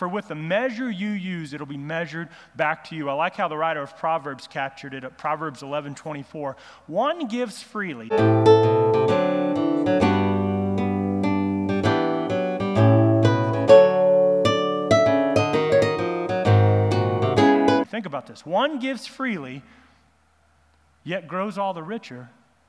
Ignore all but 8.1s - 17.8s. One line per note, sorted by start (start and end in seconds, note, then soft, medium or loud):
8.10 8.45 A4 medium
8.18 9.07 A2 medium
8.18 9.07 C4 soft
8.18 8.45 G4 soft
8.46 9.99 A4 medium
8.63 8.93 B2 medium
8.94 9.08 C3 medium
9.08 9.98 D3 medium
9.08 9.54 F#3 soft
9.08 9.99 C4 soft
9.08 10.02 D4 medium
9.56 9.85 E3 medium
9.86 10.00 F#3 medium
10.00 11.82 G2 medium
10.00 11.68 G3 medium
10.00 10.76 B3 medium
10.00 11.22 D4 medium
10.00 11.83 F#4 medium
10.78 11.82 B3 medium
11.23 11.82 D4 medium
11.69 11.82 G3 medium
11.83 12.29 E3 medium
11.83 12.74 B3 medium
11.83 12.74 D4 medium
11.83 12.75 G4 medium
12.30 12.60 F#3 medium
12.60 12.75 G3 medium
12.75 13.66 A2 medium
12.75 13.68 C#4 soft
12.75 13.67 E4 soft
12.75 13.23 G4 soft
13.23 13.53 B2 medium
13.23 13.69 B4 medium
13.53 13.68 C#3 medium
13.68 15.37 D3 medium
13.68 15.06 F#3 soft
13.68 15.51 F#4 soft
13.68 15.51 A4 soft
13.68 14.45 C#5 loud
14.45 14.90 D5 loud
14.91 15.36 E5 loud
15.06 15.37 C#3 medium
15.36 15.53 D3 medium
15.36 15.72 D#5 loud
15.53 15.98 D#3 medium
15.53 16.43 D#4 soft
15.53 16.44 F#4 soft
15.72 15.82 C#5 medium
15.82 17.36 D#5 loud
15.98 16.29 F3 medium
16.29 16.44 F#3 medium
16.45 17.35 G#2 medium
16.45 17.37 D#3 soft
16.45 17.36 C4 medium
16.45 16.90 F#4 soft
16.91 17.22 A#2 medium
16.91 17.37 F#4 medium
17.22 17.36 C3 medium
17.37 17.84 C#3 medium
17.37 17.84 G#3 soft
17.37 17.84 B3 medium
17.37 17.83 E4 medium
17.37 17.53 G#4 medium
17.68 17.77 B4 medium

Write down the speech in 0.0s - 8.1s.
For with the measure you use, it'll be measured back to you. I like how the writer of Proverbs captured it at Proverbs 11 24. One gives freely.